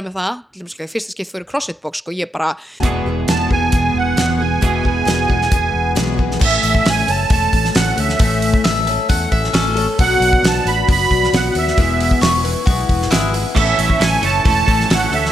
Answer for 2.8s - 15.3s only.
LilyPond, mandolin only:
\new Staff \with { instrumentName = "Mandolin" } { \time 4/4 \key a \major \tempo 4 = 134 r1 | r1 | r1 | r4 e''4 fis''8 e''8 <cis' a'>8. r16 |
r1 | r4 cis''4 fis'4 <gis e'>8 r8 | r1 | }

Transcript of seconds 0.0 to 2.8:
með það. Til dæmis, sko, í fyrsta skipt fyrir CrossFit box, sko, ég bara